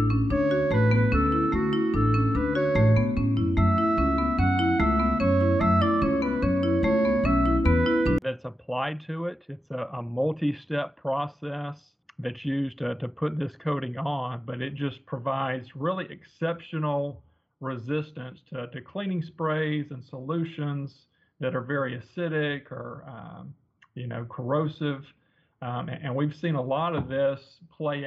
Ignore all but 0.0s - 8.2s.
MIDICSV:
0, 0, Header, 1, 4, 480
1, 0, Start_track
1, 0, Tempo, 408998
1, 1792, Time_signature, 5, 2, 24, 8
1, 9605, End_track
2, 0, Start_track
2, 0, Title_t, "Clarinet"
2, 0, Program_c, 0, 71
2, 368, Note_on_c, 0, 73, 91
2, 807, Note_off_c, 0, 73, 0
2, 859, Note_on_c, 0, 71, 92
2, 1070, Note_off_c, 0, 71, 0
2, 1095, Note_on_c, 0, 71, 81
2, 1308, Note_off_c, 0, 71, 0
2, 1334, Note_on_c, 0, 69, 85
2, 1771, Note_off_c, 0, 69, 0
2, 1813, Note_on_c, 0, 66, 80
2, 2250, Note_off_c, 0, 66, 0
2, 2291, Note_on_c, 0, 69, 82
2, 2769, Note_on_c, 0, 71, 76
2, 2786, Note_off_c, 0, 69, 0
2, 2993, Note_off_c, 0, 71, 0
2, 3000, Note_on_c, 0, 73, 85
2, 3670, Note_off_c, 0, 73, 0
2, 4199, Note_on_c, 0, 76, 97
2, 5109, Note_off_c, 0, 76, 0
2, 5154, Note_on_c, 0, 78, 89
2, 5632, Note_on_c, 0, 76, 101
2, 5649, Note_off_c, 0, 78, 0
2, 6095, Note_off_c, 0, 76, 0
2, 6102, Note_on_c, 0, 73, 91
2, 6579, Note_on_c, 0, 76, 101
2, 6597, Note_off_c, 0, 73, 0
2, 6828, Note_on_c, 0, 74, 86
2, 6846, Note_off_c, 0, 76, 0
2, 7080, Note_on_c, 0, 73, 85
2, 7098, Note_off_c, 0, 74, 0
2, 7301, Note_off_c, 0, 73, 0
2, 7308, Note_on_c, 0, 71, 76
2, 7543, Note_on_c, 0, 73, 84
2, 7560, Note_off_c, 0, 71, 0
2, 8022, Note_off_c, 0, 73, 0
2, 8029, Note_on_c, 0, 73, 96
2, 8516, Note_on_c, 0, 76, 92
2, 8534, Note_off_c, 0, 73, 0
2, 8875, Note_off_c, 0, 76, 0
2, 8980, Note_on_c, 0, 71, 97
2, 9605, Note_off_c, 0, 71, 0
2, 9605, End_track
3, 0, Start_track
3, 0, Title_t, "Marimba"
3, 0, Program_c, 1, 12
3, 120, Note_on_c, 1, 61, 69
3, 253, Note_off_c, 1, 61, 0
3, 357, Note_on_c, 1, 62, 68
3, 491, Note_off_c, 1, 62, 0
3, 600, Note_on_c, 1, 66, 70
3, 733, Note_off_c, 1, 66, 0
3, 839, Note_on_c, 1, 57, 78
3, 972, Note_off_c, 1, 57, 0
3, 1072, Note_on_c, 1, 59, 70
3, 1207, Note_off_c, 1, 59, 0
3, 1314, Note_on_c, 1, 61, 72
3, 1449, Note_off_c, 1, 61, 0
3, 1552, Note_on_c, 1, 64, 59
3, 1687, Note_off_c, 1, 64, 0
3, 1787, Note_on_c, 1, 57, 70
3, 1924, Note_off_c, 1, 57, 0
3, 2029, Note_on_c, 1, 64, 66
3, 2165, Note_off_c, 1, 64, 0
3, 2273, Note_on_c, 1, 62, 69
3, 2408, Note_off_c, 1, 62, 0
3, 2513, Note_on_c, 1, 61, 64
3, 2648, Note_off_c, 1, 61, 0
3, 2757, Note_on_c, 1, 62, 64
3, 2891, Note_off_c, 1, 62, 0
3, 2997, Note_on_c, 1, 66, 75
3, 3131, Note_off_c, 1, 66, 0
3, 3235, Note_on_c, 1, 57, 74
3, 3370, Note_off_c, 1, 57, 0
3, 3479, Note_on_c, 1, 59, 72
3, 3613, Note_off_c, 1, 59, 0
3, 3717, Note_on_c, 1, 61, 71
3, 3851, Note_off_c, 1, 61, 0
3, 3954, Note_on_c, 1, 64, 58
3, 4089, Note_off_c, 1, 64, 0
3, 4191, Note_on_c, 1, 57, 73
3, 4327, Note_off_c, 1, 57, 0
3, 4436, Note_on_c, 1, 64, 64
3, 4571, Note_off_c, 1, 64, 0
3, 4672, Note_on_c, 1, 61, 68
3, 4807, Note_off_c, 1, 61, 0
3, 4909, Note_on_c, 1, 59, 68
3, 5045, Note_off_c, 1, 59, 0
3, 5148, Note_on_c, 1, 61, 62
3, 5284, Note_off_c, 1, 61, 0
3, 5388, Note_on_c, 1, 64, 76
3, 5524, Note_off_c, 1, 64, 0
3, 5630, Note_on_c, 1, 57, 81
3, 5766, Note_off_c, 1, 57, 0
3, 5864, Note_on_c, 1, 59, 65
3, 6002, Note_off_c, 1, 59, 0
3, 6104, Note_on_c, 1, 61, 72
3, 6242, Note_off_c, 1, 61, 0
3, 6347, Note_on_c, 1, 64, 57
3, 6484, Note_off_c, 1, 64, 0
3, 6586, Note_on_c, 1, 57, 70
3, 6723, Note_off_c, 1, 57, 0
3, 6825, Note_on_c, 1, 64, 69
3, 6963, Note_off_c, 1, 64, 0
3, 7061, Note_on_c, 1, 61, 68
3, 7199, Note_off_c, 1, 61, 0
3, 7302, Note_on_c, 1, 59, 68
3, 7440, Note_off_c, 1, 59, 0
3, 7539, Note_on_c, 1, 61, 67
3, 7678, Note_off_c, 1, 61, 0
3, 7784, Note_on_c, 1, 64, 71
3, 7921, Note_off_c, 1, 64, 0
3, 8029, Note_on_c, 1, 57, 79
3, 8166, Note_off_c, 1, 57, 0
3, 8272, Note_on_c, 1, 59, 69
3, 8407, Note_off_c, 1, 59, 0
3, 8509, Note_on_c, 1, 61, 81
3, 8645, Note_off_c, 1, 61, 0
3, 8749, Note_on_c, 1, 64, 64
3, 8885, Note_off_c, 1, 64, 0
3, 8983, Note_on_c, 1, 59, 81
3, 9121, Note_off_c, 1, 59, 0
3, 9226, Note_on_c, 1, 64, 74
3, 9363, Note_off_c, 1, 64, 0
3, 9464, Note_on_c, 1, 62, 71
3, 9602, Note_off_c, 1, 62, 0
3, 9605, End_track
4, 0, Start_track
4, 0, Title_t, "Upright bass"
4, 0, Program_c, 2, 32
4, 0, Note_on_c, 2, 33, 83
4, 236, Note_off_c, 2, 33, 0
4, 355, Note_on_c, 2, 38, 79
4, 718, Note_off_c, 2, 38, 0
4, 827, Note_on_c, 2, 33, 90
4, 1192, Note_off_c, 2, 33, 0
4, 1317, Note_on_c, 2, 38, 80
4, 1679, Note_off_c, 2, 38, 0
4, 1793, Note_on_c, 2, 38, 84
4, 1975, Note_off_c, 2, 38, 0
4, 2275, Note_on_c, 2, 33, 81
4, 2638, Note_off_c, 2, 33, 0
4, 2756, Note_on_c, 2, 38, 77
4, 3118, Note_off_c, 2, 38, 0
4, 3228, Note_on_c, 2, 33, 101
4, 3412, Note_off_c, 2, 33, 0
4, 3479, Note_on_c, 2, 47, 71
4, 3692, Note_off_c, 2, 47, 0
4, 3717, Note_on_c, 2, 45, 71
4, 3931, Note_off_c, 2, 45, 0
4, 3948, Note_on_c, 2, 42, 63
4, 4166, Note_off_c, 2, 42, 0
4, 4192, Note_on_c, 2, 42, 86
4, 4374, Note_off_c, 2, 42, 0
4, 4663, Note_on_c, 2, 37, 82
4, 5030, Note_off_c, 2, 37, 0
4, 5142, Note_on_c, 2, 42, 82
4, 5510, Note_off_c, 2, 42, 0
4, 5626, Note_on_c, 2, 37, 92
4, 5992, Note_off_c, 2, 37, 0
4, 6106, Note_on_c, 2, 42, 76
4, 6472, Note_off_c, 2, 42, 0
4, 6579, Note_on_c, 2, 42, 92
4, 6766, Note_off_c, 2, 42, 0
4, 7064, Note_on_c, 2, 37, 90
4, 7431, Note_off_c, 2, 37, 0
4, 7538, Note_on_c, 2, 42, 81
4, 7907, Note_off_c, 2, 42, 0
4, 8013, Note_on_c, 2, 37, 94
4, 8384, Note_off_c, 2, 37, 0
4, 8491, Note_on_c, 2, 35, 82
4, 8863, Note_off_c, 2, 35, 0
4, 8980, Note_on_c, 2, 40, 92
4, 9167, Note_off_c, 2, 40, 0
4, 9453, Note_on_c, 2, 35, 96
4, 9605, Note_off_c, 2, 35, 0
4, 9605, End_track
0, 0, End_of_file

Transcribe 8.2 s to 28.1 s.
that's applied to it. It's a, a multi step process that's used to, to put this coating on, but it just provides really exceptional resistance to, to cleaning sprays and solutions that are very acidic or um, you know corrosive. Um, and, we've seen a lot of this play